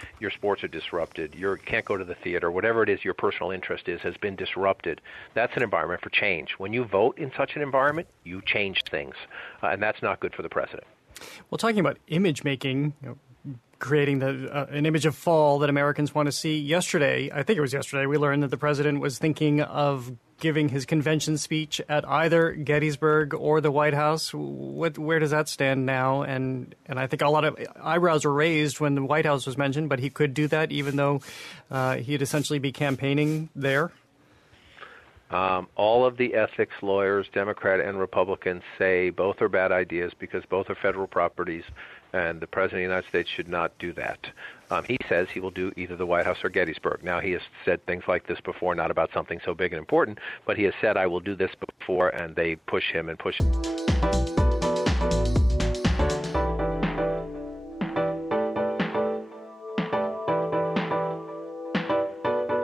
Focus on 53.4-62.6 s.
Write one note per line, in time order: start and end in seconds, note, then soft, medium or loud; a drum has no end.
53.40 54.62 E4 medium
53.40 54.62 B4 medium
53.53 closed hi-hat soft
53.53 tambourine soft
53.53 shaker soft
53.64 snare soft
53.64 open hi-hat loud
53.64 shaker medium
53.78 closed hi-hat medium
53.78 tambourine medium
53.78 shaker soft
53.88 kick loud
53.88 snare loud
53.88 closed hi-hat medium
53.88 tambourine medium
53.88 shaker soft
53.88 shaker medium
54.02 54.12 E4 medium
54.02 54.12 G4 medium
54.02 54.12 B4 medium
54.02 54.12 D5 loud
54.02 closed hi-hat soft
54.02 tambourine soft
54.02 high conga medium
54.12 54.23 B1 medium
54.12 55.77 B3 medium
54.12 open hi-hat loud
54.12 shaker medium
54.26 closed hi-hat medium
54.26 tambourine medium
54.26 shaker soft
54.38 54.48 B1 loud
54.38 54.52 B3 medium
54.38 54.52 F#4 medium
54.38 54.52 A4 medium
54.38 54.52 B4 medium
54.38 54.52 D5 loud
54.38 kick loud
54.38 closed hi-hat medium
54.38 tambourine medium
54.38 shaker medium
54.38 shaker soft
54.44 55.77 F#4 medium
54.52 closed hi-hat soft
54.52 tambourine soft
54.61 54.97 B3 medium
54.61 54.97 F#4 medium
54.61 54.97 A4 medium
54.61 54.97 B4 medium
54.61 54.97 D5 medium
54.61 snare soft
54.61 open hi-hat loud
54.61 high conga medium
54.61 shaker medium
54.76 closed hi-hat medium
54.76 closed hi-hat soft
54.76 tambourine medium
54.76 shaker soft
54.86 kick medium
54.86 snare loud
54.86 closed hi-hat medium
54.86 tambourine medium
54.86 shaker loud
54.86 shaker soft
55.01 55.20 B3 medium
55.01 55.20 F#4 medium
55.01 55.20 A4 medium
55.01 55.20 B4 medium
55.01 55.20 D5 medium
55.01 closed hi-hat soft
55.01 tambourine soft
55.01 high conga medium
55.01 shaker soft
55.11 55.51 A1 medium
55.11 open hi-hat loud
55.11 shaker medium
55.25 closed hi-hat medium
55.25 tambourine medium
55.25 shaker soft
55.35 57.14 D4 medium
55.35 kick loud
55.35 closed hi-hat medium
55.35 tambourine medium
55.35 shaker medium
55.35 shaker soft
55.50 55.58 D2 loud
55.50 57.14 A4 medium
55.50 closed hi-hat soft
55.50 tambourine soft
55.50 shaker soft
55.60 55.71 A1 medium
55.60 snare medium
55.60 open hi-hat loud
55.60 shaker medium
55.75 closed hi-hat medium
55.75 tambourine medium
55.75 shaker soft
55.81 55.95 A1 medium
55.81 57.14 E5 medium
55.81 kick loud
55.81 snare loud
55.81 closed hi-hat medium
55.81 tambourine medium
55.85 shaker soft
55.85 shaker medium
55.99 56.07 D2 medium
55.99 56.10 D3 medium
55.99 56.10 F#4 medium
55.99 56.10 A4 medium
55.99 56.10 C#5 medium
55.99 56.10 D5 loud
55.99 closed hi-hat soft
55.99 tambourine soft
55.99 shaker soft
56.10 snare soft
56.10 open hi-hat loud
56.10 high conga medium
56.10 shaker medium
56.23 snare soft
56.23 closed hi-hat medium
56.23 tambourine medium
56.23 high conga medium
56.23 shaker soft
56.34 56.49 E3 medium
56.34 59.10 E4 medium
56.34 56.49 E4 medium
56.34 56.49 G4 medium
56.34 56.49 B4 medium
56.34 56.49 D5 medium
56.34 sub drop medium
56.59 56.94 E3 medium
56.59 56.94 E4 medium
56.59 56.94 G4 medium
56.59 56.94 B4 medium
56.59 56.94 D5 medium
56.83 snare loud
56.98 57.17 E3 medium
56.98 57.17 E4 medium
56.98 57.17 G4 medium
56.98 57.17 B4 medium
56.98 57.17 D5 medium
57.10 59.10 B4 medium
57.24 59.10 G5 medium
57.81 snare loud
57.96 58.07 E3 medium
57.96 58.07 E4 medium
57.96 58.07 G4 medium
57.96 58.07 B4 medium
57.96 58.07 D5 medium
58.31 58.45 A3 medium
58.31 58.45 G4 medium
58.31 60.97 A4 medium
58.31 58.45 A4 medium
58.31 58.45 B4 medium
58.31 58.45 D5 medium
58.50 60.97 E5 medium
58.56 58.91 A3 medium
58.56 58.91 G4 medium
58.56 58.91 A4 medium
58.56 58.91 B4 medium
58.56 58.91 D5 medium
58.62 60.97 D6 medium
58.78 60.97 B5 medium
58.78 snare loud
58.94 59.14 A3 medium
58.94 59.14 G4 medium
58.94 59.14 A4 medium
58.94 59.14 B4 medium
58.94 59.14 D5 medium
59.78 snare loud
59.93 60.03 A3 medium
59.93 60.03 G4 medium
59.93 60.03 A4 medium
59.93 60.03 B4 medium
59.93 60.03 D5 medium
60.28 60.42 E3 medium
60.28 62.64 E4 medium
60.28 60.42 E4 medium
60.28 60.42 G4 medium
60.28 60.42 B4 medium
60.28 60.42 D5 medium
60.52 60.88 E3 medium
60.52 60.88 E4 medium
60.52 60.88 G4 medium
60.52 60.88 B4 medium
60.52 60.88 D5 medium
60.73 62.64 B4 medium
60.73 snare loud
60.91 61.10 E3 medium
60.91 61.10 E4 medium
60.91 61.10 G4 medium
60.91 61.10 B4 medium
60.91 61.10 D5 medium
61.75 snare loud
61.89 61.99 E4 medium
61.89 61.99 G4 medium
61.89 61.99 B4 medium
61.89 61.99 D5 medium
62.00 62.64 B3 medium
62.24 62.39 B3 medium
62.24 62.39 F#4 medium
62.24 62.39 A4 medium
62.24 62.39 B4 medium
62.24 62.39 D5 medium
62.49 62.64 B3 medium
62.49 62.64 F#4 medium
62.49 62.64 A4 medium
62.49 62.64 B4 medium
62.49 62.64 D5 medium